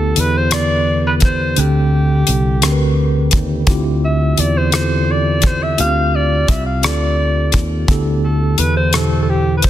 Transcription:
Already playing: fretless electric bass D2, tine electric piano D3 B3 E4 G4 A4, alto saxophone A4
0.16 fretless electric bass E2, alto saxophone B4, closed hi-hat
0.37 alto saxophone C5
0.51 tine electric piano D3 B3 E4 B4, alto saxophone D5, cross-stick, closed hi-hat
1.07 alto saxophone B4
1.20 kick, closed hi-hat
1.25 alto saxophone C5
1.56 fretless electric bass D2, tine electric piano D3 C4 G4 A4, alto saxophone G4, closed hi-hat
2.27 fretless electric bass C2, closed hi-hat
2.62 fretless electric bass D2, tine electric piano D3 C4 G4 A#4, cross-stick, closed hi-hat
2.72 tine electric piano B4
3.31 fretless electric bass D#2, kick, closed hi-hat
3.66 fretless electric bass D2, tine electric piano D3 C4 E4 F4 G4, kick, closed hi-hat
4.05 alto saxophone E5
4.38 fretless electric bass E2, alto saxophone D5, closed hi-hat
4.58 alto saxophone C5
4.71 tine electric piano D3 C4 E4 F4 G4, cross-stick, closed hi-hat
4.75 alto saxophone C5
4.81 tine electric piano A4
5.11 alto saxophone D5
5.42 kick, closed hi-hat
5.47 alto saxophone C5
5.63 alto saxophone E5
5.77 fretless electric bass D2, tine electric piano B3 F4 G4, alto saxophone F5, closed hi-hat
5.83 tine electric piano C4
6.15 alto saxophone D5
6.48 fretless electric bass C2, alto saxophone E5, kick, closed hi-hat
6.67 alto saxophone F5
6.82 fretless electric bass D2, tine electric piano C4 F4 A4, alto saxophone D5, cross-stick, closed hi-hat
7.52 fretless electric bass D#2, kick, closed hi-hat
7.88 fretless electric bass D2, tine electric piano D3 B3 E4 G4 A4, kick, closed hi-hat
8.24 alto saxophone A4
8.58 fretless electric bass E2, alto saxophone B4, closed hi-hat
8.77 alto saxophone C5
8.93 tine electric piano B2 D3 E4 G4, alto saxophone A4, cross-stick, closed hi-hat
8.97 tine electric piano C5
9.23 alto saxophone A4
9.30 alto saxophone G4
9.57 alto saxophone B4
9.62 alto saxophone C5, kick, closed hi-hat

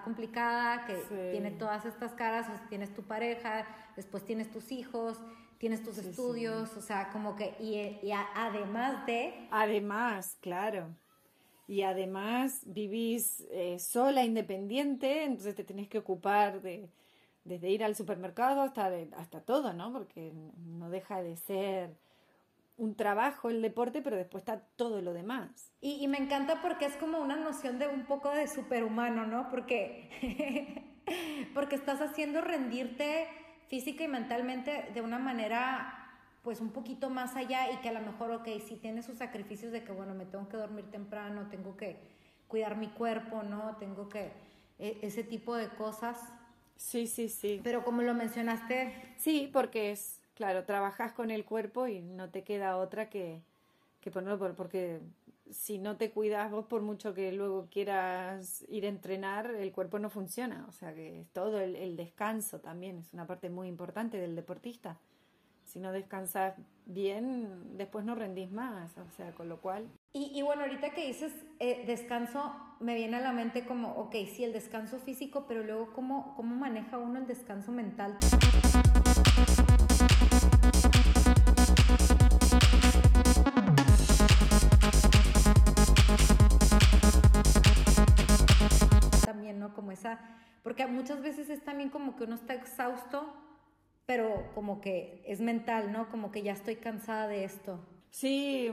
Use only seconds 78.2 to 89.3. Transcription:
78.22 analog synth bass B1, open hi-hat
78.32 analog synth bass B1, acid bass B3, closed hi-hat
78.43 acid bass B3, kick, clap, closed hi-hat
78.53 analog synth bass B1, closed hi-hat
78.64 analog synth bass B1, acid bass B3, open hi-hat
78.74 analog synth bass B1, acid bass B3, closed hi-hat
78.85 kick, closed hi-hat
78.95 analog synth bass B1, acid bass B3, closed hi-hat
79.06 analog synth bass B1, acid bass B3, open hi-hat
79.16 analog synth bass B1, closed hi-hat
79.27 acid bass B3, kick, clap, closed hi-hat
79.37 analog synth bass B1, acid bass B3, closed hi-hat
79.48 analog synth bass B1, open hi-hat
79.58 analog synth bass B1, acid bass B3, closed hi-hat
79.69 acid bass B3, kick, closed hi-hat
79.79 analog synth bass C#2, closed hi-hat
79.89 analog synth bass B1, acid bass B3, open hi-hat
80.00 analog synth bass B1, acid bass B3, closed hi-hat
80.10 kick, clap, closed hi-hat
80.21 analog synth bass B1, acid bass B3, closed hi-hat
80.31 analog synth bass B1, acid bass B3, open hi-hat
80.42 analog synth bass B1, closed hi-hat
80.52 acid bass B3, kick, closed hi-hat
80.63 analog synth bass B1, acid bass B3, closed hi-hat
80.73 analog synth bass B1, open hi-hat
80.84 analog synth bass B1, acid bass B3, closed hi-hat
80.94 acid bass B3, kick, clap, closed hi-hat
81.05 analog synth bass B1, closed hi-hat
81.15 analog synth bass B1, acid bass B3, open hi-hat
81.26 analog synth bass B1, acid bass B3, closed hi-hat
81.36 kick, closed hi-hat
81.47 analog synth bass B1, acid bass B3, closed hi-hat
81.57 analog synth bass B1, acid bass B3, open hi-hat
81.68 analog synth bass B1, closed hi-hat
81.78 acid bass B3, kick, clap, closed hi-hat
81.89 analog synth bass B1, acid bass B3, closed hi-hat
81.99 analog synth bass B1, open hi-hat
82.10 analog synth bass B1, acid bass B3, closed hi-hat
82.20 acid bass B3, kick, closed hi-hat
82.31 analog synth bass B1, closed hi-hat
82.41 analog synth bass B1, acid bass B3, open hi-hat
82.52 analog synth bass B1, acid bass B3, closed hi-hat
82.62 kick, clap, closed hi-hat
82.73 analog synth bass B1, acid bass B3, closed hi-hat
82.83 analog synth bass B1, acid bass B3, clap, open hi-hat
82.94 analog synth bass B1, closed hi-hat
83.04 acid bass B3, kick, closed hi-hat
83.15 analog synth bass C#2, acid bass B3, closed hi-hat
83.25 analog synth bass B1, acid bass B3, open hi-hat
83.36 analog synth bass B1, closed hi-hat
83.46 acid bass C#4
83.57 acid bass B3, high tom
83.67 mid tom
83.78 acid bass C#4, snare
83.88 acid bass G#3, kick, closed hi-hat, crash
83.99 analog synth bass G#1, closed hi-hat
84.09 analog synth bass G#1, acid bass G#3, open hi-hat
84.20 analog synth bass G#1, acid bass G#3, closed hi-hat
84.30 kick, clap, closed hi-hat
84.41 analog synth bass G#1, acid bass G#3, closed hi-hat
84.51 analog synth bass G#1, acid bass G#3, open hi-hat
84.62 analog synth bass G#1, closed hi-hat
84.72 acid bass G#3, kick, closed hi-hat
84.83 analog synth bass G#1, acid bass G#3, clap, closed hi-hat
84.93 analog synth bass G#1, open hi-hat
85.04 analog synth bass G#1, acid bass G#3, closed hi-hat
85.14 acid bass G#3, kick, clap, closed hi-hat
85.24 analog synth bass G#1, closed hi-hat
85.35 analog synth bass G#1, acid bass G#3, open hi-hat
85.45 analog synth bass G#1, acid bass G#3, closed hi-hat
85.56 kick, closed hi-hat
85.66 analog synth bass G#1, acid bass G#3, closed hi-hat
85.77 analog synth bass G#1, acid bass G#3, open hi-hat
85.87 analog synth bass G#1, closed hi-hat
85.98 acid bass G#3, kick, clap, closed hi-hat
86.08 analog synth bass G#1, acid bass G#3, closed hi-hat
86.19 analog synth bass G#1, clap, open hi-hat
86.29 analog synth bass G#1, acid bass G#3, closed hi-hat
86.40 acid bass G#3, kick, closed hi-hat
86.50 analog synth bass A#1, closed hi-hat
86.61 analog synth bass G#1, acid bass G#3, open hi-hat
86.71 analog synth bass G#1, acid bass G#3, closed hi-hat
86.82 kick, clap, closed hi-hat
86.92 analog synth bass B1, acid bass G#3, closed hi-hat
87.03 analog synth bass B1, acid bass G#3, open hi-hat
87.13 analog synth bass B1, closed hi-hat
87.24 acid bass G#3, kick, closed hi-hat
87.34 analog synth bass G#1, acid bass G#3, closed hi-hat
87.45 analog synth bass G#1, open hi-hat
87.55 analog synth bass G#1, acid bass G#3, closed hi-hat
87.66 acid bass G#3, kick, clap, closed hi-hat
87.76 analog synth bass G#1, closed hi-hat
87.87 analog synth bass G#1, acid bass G#3, open hi-hat
87.97 analog synth bass G#1, acid bass G#3, closed hi-hat
88.08 kick, closed hi-hat
88.18 analog synth bass G#1, acid bass G#3, clap, closed hi-hat
88.29 analog synth bass G#1, acid bass G#3, open hi-hat
88.39 analog synth bass G#1, closed hi-hat
88.50 acid bass G#3, kick, clap, closed hi-hat
88.60 analog synth bass G#1, acid bass G#3, closed hi-hat
88.71 analog synth bass G#1, open hi-hat
88.81 analog synth bass G#1, acid bass G#3, closed hi-hat
88.92 acid bass G#3, kick, closed hi-hat
89.02 analog synth bass G#1, closed hi-hat
89.13 analog synth bass G#1, acid bass G#3, open hi-hat

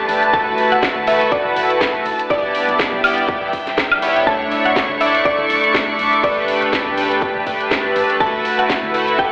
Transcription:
Already playing: analog polysynth A3 D4 G4 B4, ambient pad A3 D4 G4 B4, string section D4 B4 G5 A5
0.09 fm bass A1, open hi-hat
0.23 closed hi-hat
0.33 fm bass G1, analog polysynth E4 F#4 B4, ambient pad E4 F#4 B4, string section E4, synth pluck A5, kick, closed hi-hat
0.58 open hi-hat
0.72 fm bass D1, synth pluck F#5, closed hi-hat
0.83 kick, snare, closed hi-hat
0.93 fm bass D2, string section F#5
1.07 analog polysynth A3 E4 F#4 B4, synth pluck E5, open hi-hat
1.21 closed hi-hat
1.32 synth pluck D5, kick, closed hi-hat
1.46 fm bass D1
1.56 fm bass G1, open hi-hat
1.70 closed hi-hat
1.81 kick, snare, closed hi-hat
2.06 fm bass E1, ambient pad G3 D4, string section D4, open hi-hat
2.19 closed hi-hat
2.30 fm bass E1, analog polysynth B3 E4 G4 D5, synth pluck D5, kick, closed hi-hat
2.52 string section E5, open hi-hat
2.69 fm bass B1, closed hi-hat
2.79 kick, snare, closed hi-hat
2.93 fm bass B1
3.02 analog polysynth B3 E4 G4 D5, string section G5, open hi-hat, high woodblock
3.18 closed hi-hat
3.29 kick, closed hi-hat
3.42 fm bass D1
3.53 fm bass B1, kick, open hi-hat
3.67 snare, closed hi-hat
3.78 kick, snare, closed hi-hat
3.92 high woodblock
4.02 analog polysynth B3 E4 G4 C#5, open hi-hat
4.16 closed hi-hat
4.26 fm bass B1, analog polysynth A3 D4 E4 C#5, ambient pad A3 C#6, synth pluck A5, kick, closed hi-hat
4.35 string section C#6
4.52 open hi-hat
4.64 fm bass F#1, synth pluck F#5, string section A5, closed hi-hat
4.76 kick, snare, closed hi-hat
4.90 fm bass F#1
5.00 analog polysynth A3 D4 E4 D5, synth pluck E5, open hi-hat
5.15 closed hi-hat
5.25 synth pluck D5, kick, closed hi-hat
5.39 fm bass F#1
5.50 fm bass B1, open hi-hat
5.64 closed hi-hat
5.74 kick, snare, closed hi-hat
5.99 fm bass B1, open hi-hat
6.13 closed hi-hat
6.23 fm bass A1, analog polysynth A3 D4 G4 B4, ambient pad G4 B4, synth pluck D5, kick, closed hi-hat
6.30 string section B4
6.48 open hi-hat
6.53 string section G5
6.62 fm bass E1, closed hi-hat
6.73 kick, snare, closed hi-hat
6.87 fm bass E2
6.97 analog polysynth A3 D4 G4 B4, open hi-hat
7.11 closed hi-hat
7.22 kick, closed hi-hat
7.36 fm bass E1
7.46 fm bass A1, analog polysynth A3 D4 G4 B4, kick, open hi-hat
7.61 closed hi-hat
7.71 kick, snare, closed hi-hat
7.96 fm bass A1, open hi-hat
8.10 closed hi-hat
8.20 fm bass G1, analog polysynth A3 E4 F#4 B4, string section E4, ambient pad E4 F#4 B4, synth pluck A5, kick, closed hi-hat
8.45 open hi-hat
8.59 fm bass D1, synth pluck F#5, closed hi-hat
8.70 kick, snare, closed hi-hat
8.84 fm bass D2, string section F#5
8.94 analog polysynth A3 E4 F#4 B4, open hi-hat
9.08 closed hi-hat
9.19 synth pluck G5, kick, closed hi-hat

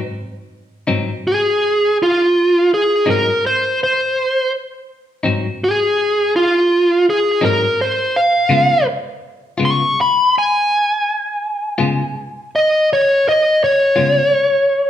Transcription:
0.87 clean electric guitar G#2 F#3 C4 D#4
1.27 lead electric guitar G#4
2.03 lead electric guitar F4
2.74 lead electric guitar G#4
3.06 clean electric guitar G#2 F#3 C4 D#4
3.10 lead electric guitar A#4
3.47 lead electric guitar C5
3.83 lead electric guitar C5
5.23 clean electric guitar G#2 F#3 C4 D#4
5.64 lead electric guitar G#4
6.36 lead electric guitar F4
7.10 lead electric guitar G#4
7.41 clean electric guitar G#2 F#3 C4 D#4, lead electric guitar A#4
7.81 lead electric guitar C5
8.16 lead electric guitar F5
8.49 clean electric guitar C#3 G#3 B3 F4
9.58 clean electric guitar C#3 G#3 B3 F4
9.65 lead electric guitar C#6
10.01 lead electric guitar B5
10.38 lead electric guitar G#5
11.78 clean electric guitar C#3 G#3 B3 F4
12.56 lead electric guitar D#5
12.93 lead electric guitar C#5
13.29 lead electric guitar D#5
13.64 lead electric guitar C#5
13.96 clean electric guitar C#3 G#3 B3 F4

